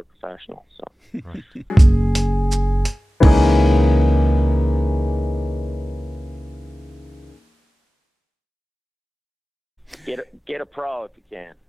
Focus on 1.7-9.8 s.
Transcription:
Already playing: upright piano G#4
1.77 upright bass F#1, kick, closed hi-hat, shaker
2.15 closed hi-hat
2.52 shaker
2.85 closed hi-hat
3.20 upright bass C#2, upright piano E3 A#3 C#4, kick, crash
3.25 upright piano D#4 G#4

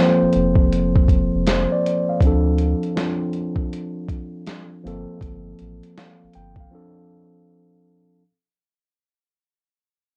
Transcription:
Already playing: tine electric piano F3 A#3 A4
0.00 tine electric piano C4 C5
0.22 sub bass F1
0.33 sub bass F1, closed hi-hat
0.55 kick
0.72 closed hi-hat
0.96 kick
1.08 kick, closed hi-hat
1.35 sub bass F1
1.47 tine electric piano C5, snare, closed hi-hat
1.72 tine electric piano D5
1.86 closed hi-hat
2.09 tine electric piano F5
2.21 sub bass D2, tine electric piano F3 C4, kick, closed hi-hat
2.25 tine electric piano D4 A4
2.58 closed hi-hat
2.83 closed hi-hat
2.96 tine electric piano F3 C4 D4 F4, snare, closed hi-hat
3.33 closed hi-hat
3.56 kick
3.73 closed hi-hat
4.09 kick, closed hi-hat
4.47 snare, closed hi-hat
4.83 sub bass G1, tine electric piano F3 A#3 C4, closed hi-hat
4.88 tine electric piano A4
5.21 sub bass G1, kick, closed hi-hat
5.59 sub bass A1, closed hi-hat
5.83 closed hi-hat
5.98 tine electric piano F5, snare, closed hi-hat
6.23 sub bass G1
6.34 sub bass G1, tine electric piano G5, closed hi-hat
6.56 kick
6.60 tine electric piano F5
6.71 tine electric piano F3 C4 D4
6.75 tine electric piano A4

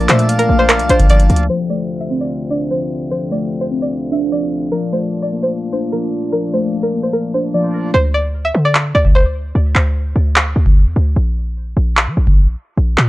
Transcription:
Already playing: harmonium A#2 D5 A5, synth keys F3 A3 A#3 D4
0.09 808-style bass A#2, synth keys A3, synth pluck C5, soft synth lead E5, clap, closed hi-hat
0.19 closed hi-hat
0.29 soft synth lead F5, closed hi-hat
0.39 synth pluck A#4, closed hi-hat
0.49 808-style bass A#1, synth keys A#3
0.59 synth pluck C5
0.69 synth pluck A#4, clap, closed hi-hat
0.79 808-style bass C2, closed hi-hat
0.89 808-style bass A#1, synth keys D4, synth pluck C5, closed hi-hat
1.00 kick, closed hi-hat
1.10 synth keys F3, synth pluck D5, kick, closed hi-hat
1.20 closed hi-hat
1.30 808-style bass D2, closed hi-hat
1.36 closed hi-hat
1.43 closed hi-hat
1.50 harmonium D2 C3 F4, synth keys F3, synth pluck C5
1.57 closed hi-hat
1.63 closed hi-hat
1.70 synth keys A3, synth pluck D5
2.01 synth pluck E5
2.10 synth keys C4
2.21 synth pluck D5
2.50 synth keys D4, synth pluck D5
2.71 synth keys F3, synth pluck C5
3.11 synth keys F3, synth pluck C5
3.31 synth keys A3, synth pluck D5
3.61 synth pluck C5
3.71 synth keys C4
3.82 synth pluck D5
4.12 synth keys D4, synth pluck E5
4.32 synth keys F3, synth pluck D5
4.72 harmonium A#2 F3 D4, synth keys F3, synth pluck A#4
4.92 synth keys A3, synth pluck C5
5.22 synth pluck D5
5.32 synth keys A#3
5.43 synth pluck C5
5.73 synth keys D4, synth pluck C5
5.93 synth keys F3, synth pluck A#4
6.33 synth keys F3, synth pluck A#4
6.54 synth keys A3, synth pluck C5
6.83 synth pluck A#4
6.94 synth keys A#3
7.03 synth pluck C5
7.13 synth pluck A#4
7.34 synth keys D4, synth pluck C5
7.54 synth keys F3, synth pluck D5
7.94 808-style bass D2, synth pluck C5
8.14 synth pluck D5
8.45 synth pluck E5
8.54 808-style bass D3
8.65 synth pluck D5
8.75 clap
8.95 808-style bass D2, synth pluck D5
9.05 kick
9.15 synth pluck C5
9.55 808-style bass D2
9.75 808-style bass D2, clap
10.16 808-style bass D2
10.36 clap
10.56 808-style bass D2
10.66 kick
10.76 808-style bass E2
10.96 808-style bass D2
11.16 808-style bass A#1
11.77 808-style bass A#1
11.97 clap
12.07 808-style bass F3
12.17 808-style bass A#1
12.27 kick
12.77 808-style bass A#1
12.97 808-style bass A#2, clap

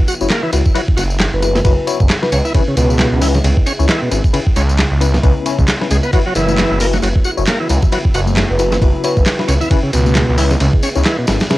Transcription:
Already playing: analog synth pad C#3 F#3 B3 E4
0.08 tonewheel organ F#4, tambourine
0.21 detuned saw bass F#1, tine electric piano E4 F#4 C#5, tambourine
0.30 tonewheel organ A#3, snare, clap, ride, tambourine
0.43 tonewheel organ E3
0.53 detuned saw bass C#2, tine electric piano E4 F#4 B4, ride, tambourine
0.66 kick, tambourine
0.75 tonewheel organ F#3, tine electric piano E4 F#4 B4, ride, tambourine
0.88 kick
0.97 detuned saw bass F#1, tonewheel organ F#4, ride, tambourine
1.10 tambourine
1.20 snare, clap, ride, tambourine
1.33 detuned saw bass F#1, marimba B4
1.42 tine electric piano E4 F#4 B4, marimba B4, ride, tambourine
1.55 tonewheel organ E3, snare, tambourine
1.65 detuned saw bass F#1, tine electric piano E4 F#4 B4, kick, ride, tambourine
1.87 tine electric piano E4 F#4 C#5, ride, tambourine
2.00 detuned saw bass F#1, kick, tambourine
2.10 snare, clap, ride, tambourine
2.22 tine electric piano E4 F#4 B4, marimba B4, snare
2.32 detuned saw bass C#2, tonewheel organ C#4, marimba B4, ride, tambourine
2.45 tonewheel organ E4, tambourine
2.54 tonewheel organ C#3, analog synth pad C#3 G#3 B3 E4, tine electric piano C#4 E4 B4, kick, ride, tambourine
2.68 tonewheel organ C#3
2.77 detuned saw bass C#2, tonewheel organ B2, ride, tambourine
2.90 tambourine
2.99 snare, clap, ride, tambourine
3.12 detuned saw bass C#2
3.21 tonewheel organ E3, tine electric piano C#4 E4 B4, open hi-hat, tambourine
3.34 tonewheel organ C#3, snare, tambourine
3.44 detuned saw bass C#2, tonewheel organ C#3, ride, tambourine
3.57 kick
3.66 tonewheel organ C#4, ride, tambourine
3.79 detuned saw bass C#2, tine electric piano C#4 E4 C#5, tambourine
3.89 tonewheel organ E3, snare, clap, ride, tambourine
4.02 tonewheel organ B2
4.11 detuned saw bass G#1, tine electric piano C#4 E4 B4, ride, tambourine
4.24 kick, tambourine
4.33 tonewheel organ C#3, tine electric piano C#4 E4 B4, ride, tambourine
4.47 kick
4.56 detuned saw bass C#2, tonewheel organ C#4, ride, tambourine
4.69 tambourine
4.79 snare, clap, ride
4.91 detuned saw bass C#2
5.01 tine electric piano C#4 E4 B4, ride, tambourine
5.14 tonewheel organ B2, snare, tambourine
5.23 detuned saw bass C#2, tine electric piano C#4 E4 B4, kick, ride, tambourine
5.46 tine electric piano C#4 E4 C#5, ride, tambourine
5.59 detuned saw bass C#2, kick, tambourine
5.68 snare, clap, ride, tambourine
5.81 tine electric piano C#4 E4 B4, snare
5.91 detuned saw bass C#2, tonewheel organ G#3, ride, tambourine
6.03 tonewheel organ B3, tambourine
6.13 analog synth pad F#3, tonewheel organ F#3, tine electric piano E4 F#4 B4, kick, ride, tambourine
6.26 tonewheel organ F#3
6.35 detuned saw bass F#1, tonewheel organ E3, ride, tambourine
6.48 tambourine, high conga
6.58 snare, clap, ride
6.71 detuned saw bass F#1
6.80 tonewheel organ A#3, tine electric piano E4 F#4 B4, open hi-hat, tambourine
6.93 tonewheel organ F#3, snare, tambourine, high conga
7.02 detuned saw bass F#1, tonewheel organ F#3, ride, tambourine
7.16 kick
7.24 tonewheel organ F#4, tambourine
7.37 detuned saw bass F#1, tine electric piano E4 F#4 C#5, tambourine
7.47 tonewheel organ A#3, snare, clap, ride, tambourine
7.60 tonewheel organ E3
7.69 detuned saw bass C#2, tine electric piano E4 F#4 B4, ride, tambourine
7.82 kick, tambourine, low conga
7.92 tonewheel organ F#3, tine electric piano E4 F#4 B4, ride, tambourine
8.05 kick
8.14 detuned saw bass F#1, tonewheel organ F#4, ride, tambourine
8.27 tambourine, high conga
8.36 snare, clap, ride, tambourine
8.50 detuned saw bass F#1, marimba B4
8.59 tine electric piano E4 F#4 B4, marimba B4, ride, tambourine
8.71 tonewheel organ E3, snare, tambourine, high conga
8.81 detuned saw bass F#1, tine electric piano E4 F#4 B4, kick, ride, tambourine
9.04 tine electric piano E4 F#4 C#5, marimba B4, ride, tambourine
9.17 detuned saw bass F#1, kick, tambourine
9.26 snare, clap, ride, tambourine
9.39 tine electric piano E4 F#4 B4, snare
9.48 detuned saw bass C#2, tonewheel organ C#4, ride, tambourine
9.61 tonewheel organ E4, tambourine, low conga
9.70 tonewheel organ C#3, analog synth pad G#3, tine electric piano C#4 E4 B4, kick, ride, tambourine
9.83 tonewheel organ C#3
9.93 detuned saw bass C#2, tonewheel organ B2, ride, tambourine
10.06 tambourine, high conga
10.15 snare, clap, ride, tambourine
10.29 detuned saw bass C#2
10.38 tonewheel organ E3, tine electric piano C#4 E4 B4, open hi-hat, tambourine
10.51 tonewheel organ C#3, snare, tambourine, high conga
10.60 detuned saw bass C#2, tonewheel organ C#3, ride, tambourine
10.73 kick
10.83 tonewheel organ C#4, ride, tambourine
10.95 detuned saw bass C#2, tine electric piano C#4 E4 C#5, tambourine
11.05 tonewheel organ E3, snare, clap, ride
11.19 tonewheel organ B2
11.27 detuned saw bass G#1, tine electric piano C#4 E4 B4, snare, ride, tambourine
11.40 snare, ride, tambourine, low conga
11.50 tonewheel organ C#3, tine electric piano C#4 E4 B4, snare, ride, tambourine

